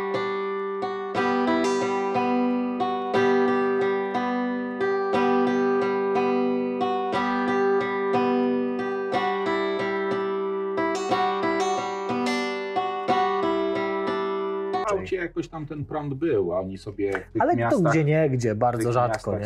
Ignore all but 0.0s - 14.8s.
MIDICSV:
0, 0, Header, 1, 2, 480
1, 0, Start_track
1, 0, Key_signature, 1, "minor"
1, 0, Tempo, 662983
1, 824, Time_signature, 12, 3, 24, 8
1, 10745, End_track
2, 0, Start_track
2, 0, Title_t, "Steel-string acoustic guitar"
2, 0, Program_c, 0, 25
2, 0, Note_on_c, 0, 55, 52
2, 0, Note_on_c, 0, 62, 65
2, 0, Note_on_c, 0, 66, 62
2, 96, Note_off_c, 0, 62, 0
2, 100, Note_on_c, 0, 52, 57
2, 104, Note_on_c, 0, 62, 61
2, 534, Note_off_c, 0, 52, 0
2, 586, Note_off_c, 0, 66, 0
2, 594, Note_on_c, 0, 66, 50
2, 796, Note_off_c, 0, 62, 0
2, 801, Note_off_c, 0, 66, 0
2, 830, Note_on_c, 0, 45, 65
2, 835, Note_off_c, 0, 55, 0
2, 838, Note_on_c, 0, 55, 56
2, 842, Note_on_c, 0, 59, 66
2, 850, Note_on_c, 0, 67, 63
2, 1063, Note_off_c, 0, 67, 0
2, 1066, Note_on_c, 0, 64, 62
2, 1187, Note_off_c, 0, 64, 0
2, 1187, Note_on_c, 0, 67, 47
2, 1260, Note_off_c, 0, 45, 0
2, 1309, Note_off_c, 0, 55, 0
2, 1312, Note_on_c, 0, 55, 60
2, 1552, Note_on_c, 0, 52, 55
2, 1554, Note_off_c, 0, 59, 0
2, 1557, Note_on_c, 0, 59, 49
2, 1982, Note_off_c, 0, 52, 0
2, 2024, Note_off_c, 0, 67, 0
2, 2027, Note_on_c, 0, 66, 53
2, 2268, Note_off_c, 0, 66, 0
2, 2270, Note_on_c, 0, 45, 72
2, 2271, Note_off_c, 0, 55, 0
2, 2273, Note_on_c, 0, 55, 61
2, 2274, Note_off_c, 0, 59, 0
2, 2277, Note_on_c, 0, 59, 62
2, 2280, Note_on_c, 0, 67, 72
2, 2514, Note_off_c, 0, 67, 0
2, 2517, Note_on_c, 0, 67, 56
2, 2702, Note_off_c, 0, 45, 0
2, 2756, Note_off_c, 0, 55, 0
2, 2759, Note_on_c, 0, 55, 56
2, 2998, Note_off_c, 0, 59, 0
2, 2999, Note_on_c, 0, 52, 59
2, 3001, Note_on_c, 0, 59, 53
2, 3428, Note_off_c, 0, 52, 0
2, 3476, Note_off_c, 0, 67, 0
2, 3479, Note_on_c, 0, 67, 50
2, 3714, Note_on_c, 0, 45, 71
2, 3717, Note_off_c, 0, 55, 0
2, 3720, Note_on_c, 0, 55, 62
2, 3721, Note_off_c, 0, 59, 0
2, 3724, Note_on_c, 0, 59, 59
2, 3725, Note_off_c, 0, 67, 0
2, 3728, Note_on_c, 0, 67, 67
2, 3954, Note_off_c, 0, 67, 0
2, 3957, Note_on_c, 0, 67, 58
2, 4146, Note_off_c, 0, 45, 0
2, 4206, Note_off_c, 0, 55, 0
2, 4209, Note_on_c, 0, 55, 59
2, 4454, Note_off_c, 0, 59, 0
2, 4454, Note_on_c, 0, 52, 58
2, 4457, Note_on_c, 0, 59, 52
2, 4876, Note_off_c, 0, 52, 0
2, 4925, Note_off_c, 0, 67, 0
2, 4928, Note_on_c, 0, 66, 58
2, 5157, Note_on_c, 0, 45, 75
2, 5161, Note_off_c, 0, 55, 0
2, 5161, Note_off_c, 0, 66, 0
2, 5164, Note_on_c, 0, 55, 63
2, 5170, Note_off_c, 0, 59, 0
2, 5173, Note_on_c, 0, 59, 63
2, 5174, Note_on_c, 0, 67, 78
2, 5409, Note_off_c, 0, 67, 0
2, 5412, Note_on_c, 0, 67, 58
2, 5588, Note_off_c, 0, 45, 0
2, 5648, Note_off_c, 0, 55, 0
2, 5651, Note_on_c, 0, 55, 54
2, 5888, Note_on_c, 0, 52, 63
2, 5891, Note_off_c, 0, 59, 0
2, 5893, Note_on_c, 0, 59, 58
2, 6314, Note_off_c, 0, 52, 0
2, 6360, Note_off_c, 0, 67, 0
2, 6362, Note_on_c, 0, 67, 50
2, 6603, Note_on_c, 0, 40, 65
2, 6610, Note_off_c, 0, 55, 0
2, 6611, Note_off_c, 0, 59, 0
2, 6613, Note_on_c, 0, 55, 63
2, 6614, Note_on_c, 0, 62, 62
2, 6620, Note_off_c, 0, 67, 0
2, 6623, Note_on_c, 0, 66, 65
2, 6845, Note_off_c, 0, 66, 0
2, 6848, Note_on_c, 0, 64, 62
2, 7031, Note_off_c, 0, 40, 0
2, 7087, Note_off_c, 0, 55, 0
2, 7089, Note_on_c, 0, 55, 57
2, 7320, Note_on_c, 0, 52, 60
2, 7321, Note_off_c, 0, 62, 0
2, 7324, Note_on_c, 0, 62, 48
2, 7749, Note_off_c, 0, 52, 0
2, 7797, Note_off_c, 0, 64, 0
2, 7800, Note_on_c, 0, 64, 49
2, 7926, Note_off_c, 0, 64, 0
2, 7926, Note_on_c, 0, 66, 45
2, 8029, Note_on_c, 0, 40, 72
2, 8037, Note_off_c, 0, 66, 0
2, 8038, Note_off_c, 0, 55, 0
2, 8040, Note_off_c, 0, 62, 0
2, 8041, Note_on_c, 0, 55, 61
2, 8043, Note_on_c, 0, 62, 64
2, 8046, Note_on_c, 0, 66, 76
2, 8270, Note_off_c, 0, 66, 0
2, 8273, Note_on_c, 0, 64, 66
2, 8397, Note_off_c, 0, 64, 0
2, 8397, Note_on_c, 0, 66, 51
2, 8463, Note_off_c, 0, 40, 0
2, 8522, Note_off_c, 0, 55, 0
2, 8525, Note_on_c, 0, 55, 53
2, 8749, Note_off_c, 0, 62, 0
2, 8752, Note_on_c, 0, 59, 61
2, 8758, Note_on_c, 0, 52, 54
2, 8877, Note_off_c, 0, 59, 0
2, 8877, Note_on_c, 0, 62, 46
2, 9186, Note_off_c, 0, 52, 0
2, 9228, Note_off_c, 0, 66, 0
2, 9237, Note_on_c, 0, 66, 55
2, 9444, Note_off_c, 0, 66, 0
2, 9469, Note_on_c, 0, 40, 82
2, 9470, Note_off_c, 0, 62, 0
2, 9471, Note_off_c, 0, 55, 0
2, 9473, Note_on_c, 0, 55, 66
2, 9479, Note_on_c, 0, 62, 59
2, 9482, Note_on_c, 0, 66, 74
2, 9715, Note_off_c, 0, 66, 0
2, 9720, Note_on_c, 0, 64, 64
2, 9900, Note_off_c, 0, 40, 0
2, 9954, Note_off_c, 0, 55, 0
2, 9957, Note_on_c, 0, 55, 56
2, 10181, Note_off_c, 0, 62, 0
2, 10186, Note_on_c, 0, 52, 54
2, 10189, Note_on_c, 0, 62, 59
2, 10616, Note_off_c, 0, 52, 0
2, 10663, Note_off_c, 0, 64, 0
2, 10666, Note_on_c, 0, 66, 51
2, 10745, Note_off_c, 0, 55, 0
2, 10745, Note_off_c, 0, 62, 0
2, 10745, Note_off_c, 0, 66, 0
2, 10745, End_track
0, 0, End_of_file